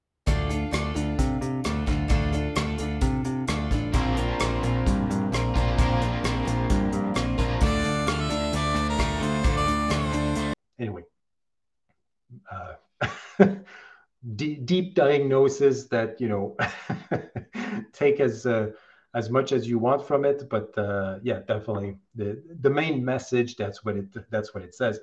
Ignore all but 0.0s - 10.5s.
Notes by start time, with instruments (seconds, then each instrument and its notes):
0.26 picked electric bass D2, twelve-string acoustic guitar D3 A3 D4 F4 A4, kick, closed hi-hat
0.49 twelve-string acoustic guitar D4 F4 A4, closed hi-hat
0.71 picked electric bass D2, twelve-string acoustic guitar A3 D4 F4 A4, cross-stick, closed hi-hat
0.94 picked electric bass D2, twelve-string acoustic guitar D4 F4 A4, closed hi-hat
1.19 picked electric bass C3, kick, closed hi-hat
1.41 picked electric bass C3, closed hi-hat
1.64 picked electric bass D2, twelve-string acoustic guitar A3 D4 F4 A4, cross-stick, closed hi-hat
1.86 picked electric bass D2, twelve-string acoustic guitar D4 F4 A4, kick, closed hi-hat
2.08 picked electric bass D2, twelve-string acoustic guitar D3 A3 D4 F4 A4, kick, closed hi-hat
2.32 twelve-string acoustic guitar D4 F4 A4, closed hi-hat
2.55 picked electric bass D2, twelve-string acoustic guitar A3 D4 F4 A4, cross-stick, closed hi-hat
2.78 picked electric bass D2, twelve-string acoustic guitar D4 F4 A4, closed hi-hat
3.01 picked electric bass C3, kick, closed hi-hat
3.25 picked electric bass C3, closed hi-hat
3.47 picked electric bass D2, twelve-string acoustic guitar A3 D4 F4 A4, cross-stick, closed hi-hat
3.71 picked electric bass A1, twelve-string acoustic guitar D4 F4 A4, kick, closed hi-hat
3.93 picked electric bass A#1, overdriven electric guitar A#2 F3 A#3 D4 F4, twelve-string acoustic guitar A#2 D3 A#3 C4 F4 A#4, kick, closed hi-hat
4.17 twelve-string acoustic guitar A#3 C4 F4 A#4, closed hi-hat
4.40 picked electric bass A#1, twelve-string acoustic guitar A#3 C4 F4 A#4, cross-stick, closed hi-hat
4.63 picked electric bass A#1, twelve-string acoustic guitar A#3 C4 F4 A#4, closed hi-hat
4.87 picked electric bass G2, kick, closed hi-hat
5.10 picked electric bass G2, closed hi-hat
5.32 picked electric bass A#1, twelve-string acoustic guitar A#3 C4 F4 A#4, cross-stick, closed hi-hat
5.54 picked electric bass A#1, overdriven electric guitar A#2 F3 A#3 D4 F4, twelve-string acoustic guitar A#3 C4 F4 A#4, kick, closed hi-hat
5.76 picked electric bass A#1, overdriven electric guitar A#2 F3 A#3 D4 F4, twelve-string acoustic guitar A#2 D3 A#3 C4 F4, kick, closed hi-hat
5.80 twelve-string acoustic guitar A#4
6.02 twelve-string acoustic guitar A#3 C4 F4 A#4, closed hi-hat
6.23 picked electric bass A#1, twelve-string acoustic guitar A#3 C4 F4 A#4, cross-stick, closed hi-hat
6.45 picked electric bass A#1, twelve-string acoustic guitar A#3 C4 F4 A#4, closed hi-hat
6.70 picked electric bass G2, kick, closed hi-hat
6.92 picked electric bass G2, closed hi-hat
7.14 picked electric bass A#1, twelve-string acoustic guitar A#3 C4 F4 A#4, cross-stick, closed hi-hat
7.38 picked electric bass A#1, overdriven electric guitar A#2 F3 A#3 D4 F4, twelve-string acoustic guitar A#3 C4 F4 A#4, kick, closed hi-hat
7.61 picked electric bass D2, twelve-string acoustic guitar D3 A3 D4 F4 A4, overdriven electric guitar D3, kick, closed hi-hat
7.65 harmonica D5
7.83 picked electric bass D2, twelve-string acoustic guitar D4 F4 A4, closed hi-hat
8.07 picked electric bass D2, overdriven electric guitar D3, twelve-string acoustic guitar A3 D4 F4 A4, harmonica F5, cross-stick, closed hi-hat
8.21 harmonica E5
8.29 picked electric bass D2, overdriven electric guitar D4, twelve-string acoustic guitar D4 F4 A4, closed hi-hat
8.53 picked electric bass D2, overdriven electric guitar A3, harmonica D5, closed hi-hat
8.75 picked electric bass D2, overdriven electric guitar D4, closed hi-hat
8.89 harmonica A#4
8.97 picked electric bass D2, twelve-string acoustic guitar A3 D4 F4 A4, overdriven electric guitar A3, kick, cross-stick, closed hi-hat
9.20 picked electric bass D2, overdriven electric guitar D3, twelve-string acoustic guitar D4 F4 A4, harmonica C5, closed hi-hat
9.43 picked electric bass D2, twelve-string acoustic guitar D3 A3 D4 F4 A4, overdriven electric guitar D3, kick, closed hi-hat
9.57 harmonica D5
9.66 picked electric bass D2, twelve-string acoustic guitar D4 F4 A4, closed hi-hat
9.88 picked electric bass D2, overdriven electric guitar D3, twelve-string acoustic guitar A3 D4 F4 A4, harmonica C5, cross-stick, closed hi-hat
10.11 picked electric bass D2, overdriven electric guitar D4, twelve-string acoustic guitar D4 F4 A4, closed hi-hat
10.35 picked electric bass D2, overdriven electric guitar A3, closed hi-hat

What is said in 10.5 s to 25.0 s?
Anyway uh, d- deep diagnosis that you know take as uh, as much as you want from it but uh, yeah definitely the the main message that's what it that's what it says.